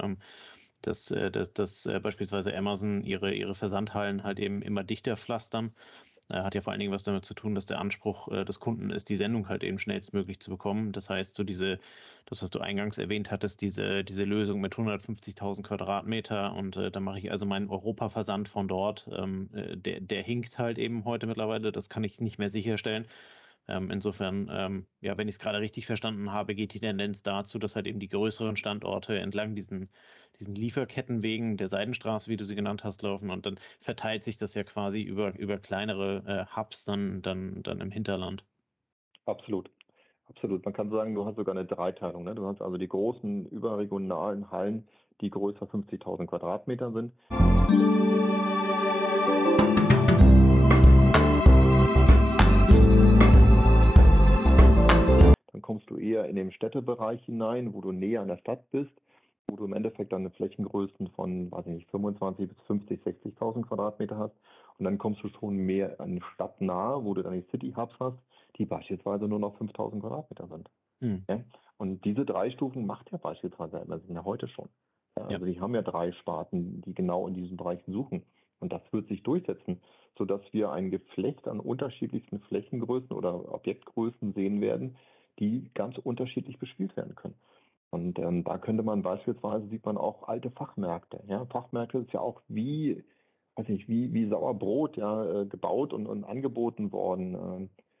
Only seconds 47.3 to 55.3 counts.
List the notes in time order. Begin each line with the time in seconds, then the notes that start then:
Already playing: C4 D4 F4 A4 A5 D6
47.40 F1, high conga, low conga, shaker
47.58 shaker
47.69 G3 A3 D4 G4 D5 A5 D6
47.74 G4
47.80 A4
49.27 D4 B4
49.46 E4 C5
49.59 F4 D5, high tom
49.77 mid tom
49.90 G4 E5, mid tom
50.08 F4 D5, floor tom
50.19 C2 G3 C4 G4 E5 C6 E6, kick, low conga, shaker
50.24 E4
50.40 shaker
50.52 high conga, shaker
50.71 cross-stick, shaker
50.84 kick, shaker
51.01 high conga, shaker
51.15 D2, cross-stick, clap, shaker
51.33 shaker
51.46 C2, kick, shaker
51.64 shaker
51.77 high conga, shaker
51.95 C2, shaker
52.08 kick, cross-stick, high conga, shaker
52.27 shaker
52.40 G1, clap, high conga, low conga, shaker
52.58 shaker
52.69 A1 G3 A3 C4 E4 C5 A5, kick, hi-hat pedal, low conga, shaker
52.74 A4
52.90 shaker
53.02 high conga, shaker
53.21 cross-stick, shaker
53.34 kick, shaker
53.51 high conga, shaker
53.65 A1, shaker
53.83 shaker
53.96 G1, kick, shaker
54.14 shaker
54.27 high conga, shaker
54.45 C2, shaker
54.58 G4 E5, kick, cross-stick, high conga, shaker
54.77 A1 D5, shaker
54.90 E4 C5, cross-stick, clap, high conga, low conga, shaker
55.07 C2 C4 A4, shaker
55.18 D2 A3 C4 D4 F4 A5 D6, kick, hi-hat pedal, low conga, shaker
55.23 A4